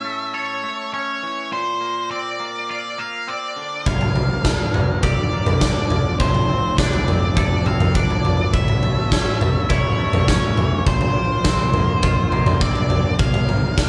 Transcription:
Already playing: A2 C#4 E5
0.05 A3
0.34 A4 C#5
0.63 A3
0.93 C#4 C#5
1.23 E3
1.52 A#2 C5
1.81 A#3
2.11 C4 D5
2.40 A#3
2.69 F4 D5
2.98 A#3 F5
3.27 C4 D5
3.56 D3
3.86 G1 G2 F5, kick, floor tom
4.01 floor tom
4.16 A#3, floor tom
4.45 D4, kick, snare
4.74 A#3, floor tom, mid tom
5.03 G4 D5, kick, floor tom, mid tom
5.33 A#3
5.46 floor tom, mid tom
5.61 D4 D5, kick, snare
5.90 F3, floor tom, mid tom
6.20 F1 F3 C5, kick, floor tom
6.34 floor tom
6.49 C4
6.78 D4 D5, kick, snare
6.93 floor tom
7.08 C4, floor tom, mid tom
7.37 A4 D5, kick, floor tom, mid tom
7.66 C4 F5, floor tom
7.80 floor tom, mid tom
7.95 D4 D5, kick
8.10 floor tom
8.24 F3, floor tom, mid tom
8.53 A1 A2 E5, kick, floor tom
8.68 floor tom
8.83 A3, floor tom
9.12 C#4, kick, snare
9.40 A3, floor tom, mid tom
9.69 E4 C#5, kick, floor tom, mid tom
9.98 A3
10.13 floor tom, mid tom
10.27 C#4, kick, snare
10.57 E3, floor tom, mid tom
10.86 A#1 A#2 C5, kick, floor tom
11.01 floor tom
11.15 A#3
11.44 C4, kick, snare
11.59 floor tom
11.73 A#3, floor tom, mid tom
12.03 F4, kick, floor tom, mid tom
12.32 A#3, floor tom
12.46 floor tom, mid tom
12.61 C4 D5, kick
12.76 floor tom
12.90 D3, floor tom, mid tom
13.19 G1 G2 F5, kick, floor tom
13.34 floor tom
13.48 A#3, floor tom
13.78 D4, kick, snare

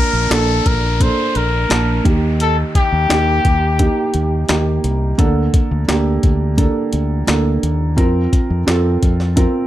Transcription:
Already playing: A#2 A#3 D4 A#4 A5, downlifter
0.13 A#1
0.30 A#1 A#3 D4 A4, snare, clap, closed hi-hat
0.66 A#1 A#4, kick, closed hi-hat
1.00 A#3 D4 A4 C5, kick, closed hi-hat
1.35 A#1 A#4, closed hi-hat
1.69 A#1 A#3 D4 A5, snare, clap, closed hi-hat
2.04 D#2 D#3 A#3 D#4 G4, kick, closed hi-hat
2.40 A4, closed hi-hat
2.75 G4, kick, closed hi-hat
2.92 D#2
3.09 D#2 A#3 D#4 G4, snare, clap, closed hi-hat
3.45 D#2, kick, closed hi-hat
3.79 A#3 D#4 G4, kick, closed hi-hat
4.14 D#2, closed hi-hat
4.49 D#2 A#3 D#4 G4, snare, clap, closed hi-hat
4.84 C2, closed hi-hat
5.18 D2 D3 A#3 D4 A4, kick, closed hi-hat
5.54 kick, closed hi-hat
5.71 D2
5.88 D2 A#3 D4 G4, snare, clap, closed hi-hat
6.23 D2, kick, closed hi-hat
6.57 A#3 D4 A4, kick, closed hi-hat
6.93 D2, closed hi-hat
7.27 D2 A#3 D4 A4, snare, clap, closed hi-hat
7.63 D#2, closed hi-hat
7.97 F2 C4 F4 A#4, kick, closed hi-hat
8.33 kick, closed hi-hat
8.50 F2
8.66 F2 C4 F4 A4, snare, clap, closed hi-hat
9.03 F2, kick, closed hi-hat
9.20 snare
9.36 C4 F4 A#4, kick, closed hi-hat

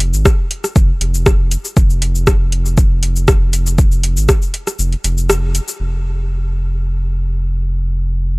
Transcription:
Already playing: F1
0.00 closed hi-hat
0.13 G#1, cabasa
0.25 kick, cross-stick, cabasa
0.51 closed hi-hat
0.64 cross-stick, cabasa
0.76 F1, kick, cabasa
1.01 F1, closed hi-hat
1.14 cabasa
1.26 kick, cross-stick, cabasa
1.51 closed hi-hat, cabasa
1.65 cabasa
1.77 F1, kick, cabasa
1.90 cabasa
2.02 closed hi-hat
2.15 cabasa
2.27 kick, cross-stick, cabasa
2.52 closed hi-hat
2.66 cabasa
2.77 kick, cabasa
3.03 closed hi-hat
3.16 cabasa
3.28 kick, cross-stick, cabasa
3.53 closed hi-hat, cabasa
3.66 cabasa
3.78 kick, cabasa
3.92 cabasa
4.03 closed hi-hat
4.17 G#1, cabasa
4.29 kick, cross-stick, cabasa
4.42 cabasa
4.54 closed hi-hat
4.67 cross-stick, cabasa
4.79 F1, cabasa
4.92 closed hi-hat
5.04 F1, closed hi-hat, cabasa
5.18 cabasa
5.30 cross-stick, cabasa
5.55 closed hi-hat, cabasa
5.68 cabasa
5.80 F1

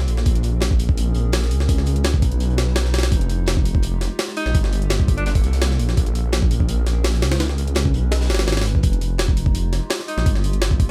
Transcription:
Already playing: A#3 F4 G4 A4
0.08 A#1, closed hi-hat, open hi-hat
0.17 snare
0.26 A#1 C4 C#4 G#4 A#4, kick, closed hi-hat, open hi-hat
0.35 closed hi-hat
0.43 closed hi-hat, open hi-hat
0.61 snare, closed hi-hat, open hi-hat
0.71 kick
0.79 closed hi-hat, open hi-hat
0.89 kick
0.97 closed hi-hat, open hi-hat
1.15 A#1, closed hi-hat
1.32 snare, closed hi-hat, open hi-hat
1.42 snare
1.51 C#2, closed hi-hat, open hi-hat
1.60 snare
1.69 D#4 E4 B4, kick, closed hi-hat, open hi-hat
1.78 snare
1.86 closed hi-hat, open hi-hat
1.96 closed hi-hat
2.04 snare, closed hi-hat, open hi-hat
2.14 kick
2.22 B1, kick, closed hi-hat, open hi-hat
2.32 closed hi-hat
2.40 closed hi-hat, open hi-hat
2.50 closed hi-hat
2.58 snare, closed hi-hat, open hi-hat
2.67 snare
2.76 snare, closed hi-hat, open hi-hat
2.85 snare
2.94 snare, closed hi-hat, open hi-hat
2.98 snare, open hi-hat
3.03 snare, open hi-hat
3.12 F1 G#3 F4 G4, kick, closed hi-hat, open hi-hat
3.21 closed hi-hat
3.29 closed hi-hat, open hi-hat
3.46 snare, closed hi-hat, open hi-hat
3.57 kick
3.65 closed hi-hat, open hi-hat
3.75 kick
3.83 closed hi-hat, open hi-hat
4.01 snare, closed hi-hat, open hi-hat
4.19 snare, closed hi-hat, open hi-hat
4.28 snare
4.37 D#4, closed hi-hat, open hi-hat
4.46 A#1, snare
4.54 G1 A#3 A4, kick, closed hi-hat, open hi-hat
4.64 snare
4.73 closed hi-hat, open hi-hat
4.82 closed hi-hat
4.90 snare, closed hi-hat, open hi-hat
5.00 kick
5.08 kick, closed hi-hat, open hi-hat
5.17 D4, closed hi-hat
5.26 D4, snare, closed hi-hat, open hi-hat
5.35 kick, open hi-hat
5.44 C2, closed hi-hat
5.53 snare, open hi-hat
5.62 snare, closed hi-hat, open hi-hat
5.71 snare
5.79 A#1, closed hi-hat, open hi-hat
5.89 snare
5.97 A#1 C4 C#4 G#4 A#4, kick, closed hi-hat, open hi-hat
6.06 closed hi-hat
6.15 closed hi-hat, open hi-hat
6.33 snare, closed hi-hat, open hi-hat
6.42 kick
6.51 closed hi-hat, open hi-hat
6.60 kick
6.69 closed hi-hat, open hi-hat
6.87 A#1, snare, closed hi-hat, open hi-hat
7.04 snare, closed hi-hat, open hi-hat
7.14 snare
7.22 C#2, snare, closed hi-hat, open hi-hat
7.32 snare, open hi-hat
7.40 C#4 D#4 E4 B4, snare, closed hi-hat, open hi-hat
7.49 snare
7.58 closed hi-hat, open hi-hat
7.67 closed hi-hat
7.75 snare, closed hi-hat, open hi-hat
7.85 kick
7.94 B1, closed hi-hat
8.12 snare, closed hi-hat, open hi-hat
8.21 snare, closed hi-hat
8.25 snare, closed hi-hat
8.30 G#1, snare, closed hi-hat, open hi-hat
8.35 snare, open hi-hat
8.39 snare, open hi-hat
8.47 G#1, snare, closed hi-hat, open hi-hat
8.52 snare, open hi-hat
8.57 snare, open hi-hat
8.61 snare, closed hi-hat, open hi-hat
8.66 snare, open hi-hat
8.75 kick
8.83 F1 G#3 D#4 F4 G4, kick, closed hi-hat, open hi-hat
8.93 closed hi-hat
9.01 closed hi-hat, open hi-hat
9.18 snare, closed hi-hat, open hi-hat
9.28 kick
9.37 closed hi-hat, open hi-hat
9.46 kick
9.55 closed hi-hat, open hi-hat
9.73 snare, closed hi-hat, open hi-hat
9.90 snare, closed hi-hat, open hi-hat
9.99 snare
10.08 D#4, closed hi-hat, open hi-hat
10.17 A#1, snare
10.26 G1 A#3 A4, kick, closed hi-hat, open hi-hat
10.35 snare
10.44 closed hi-hat, open hi-hat
10.53 closed hi-hat
10.62 snare, closed hi-hat, open hi-hat
10.71 kick
10.80 kick, closed hi-hat, open hi-hat

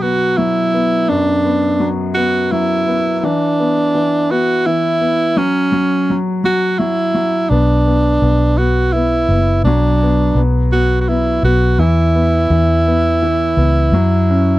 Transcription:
Already playing: B2 F#3 B3
0.01 B3 F#4
0.37 F#3 E4
0.74 B3
1.09 F#2 D4
1.45 B3
1.80 F#3
2.15 B3 F#4
2.52 F#3 E4
2.87 B3
3.19 E4
3.23 E3 D4
3.60 B3
3.95 E3
4.31 B3 F#4
4.66 E3 E4
5.01 B3
5.37 F#3 C#4
5.72 F#3
6.10 F#3
6.44 F#3 F#4
6.79 F#3 E4
7.14 F#3
7.50 B1 B3 D4
7.87 B3
8.22 B1 B3
8.58 B3 F#4
8.93 B3 E4
9.28 F#1 B3
9.64 B1 F#3 D4
10.03 B3
10.35 B1 B3
10.72 B3 F#4
11.01 F#4
11.09 B3 E4
11.43 B1 B3 F#4
11.79 E2 E3 E4
12.15 B3
12.50 E2 E3
12.88 B3
13.22 E3
13.57 C#2 B3
13.92 F#2 F#3
14.30 C#4

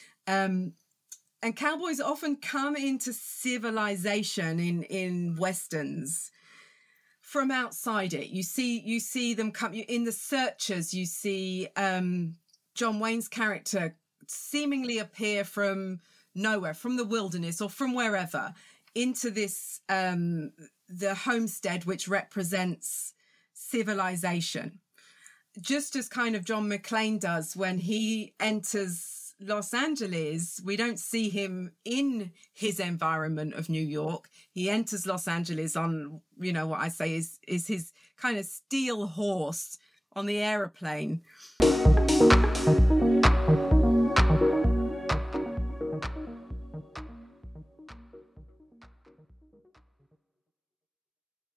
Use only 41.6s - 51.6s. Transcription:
Already playing: C#4 F#4 D#5
41.62 C#4 D#4 F#4 A#4, open hi-hat
41.85 D#3, kick
41.97 cross-stick
42.08 D#4, open hi-hat
42.20 A#3 C#4 D#4 F#4 A#4
42.32 kick, clap
42.44 F#4, cross-stick
42.55 open hi-hat
42.67 D#3
42.78 C#5, kick
42.90 D#4
43.02 A#3
43.25 F#4, kick, clap
43.48 D#3
43.71 D#4, kick
43.83 A#3
44.06 F#4
44.18 kick, clap
44.30 D#3
44.41 C#4 D#4 F#4 A#4
44.53 D#4
44.64 A#3, kick
44.88 F#4
45.11 D#3, kick, clap
45.34 C#4 D#4 F#4 A#4, clap
45.46 A#3
45.57 kick
45.69 F#4
45.81 C#4 D#4 F#4 A#4
45.93 D#3
46.04 kick, clap
46.16 D#4
46.27 A#3
46.50 F#4, kick
46.74 D#3
46.97 D#4, kick, clap
47.09 A#3
47.32 F#4
47.43 kick
47.55 D#3
47.79 D#4
47.90 A#3, kick, clap
48.13 C#4 D#4 F#4 A#4
48.36 D#3, kick
48.60 D#4
48.72 A#3
48.83 kick, clap
48.95 F#4
49.06 C#4 D#4 F#4 A#4, clap
49.18 D#3
49.29 kick
49.41 D#4
49.53 G#3 C#4 D#4 F#4 A#4
49.65 F#4
49.76 D#4, kick, clap
49.99 C#3
50.11 D#3

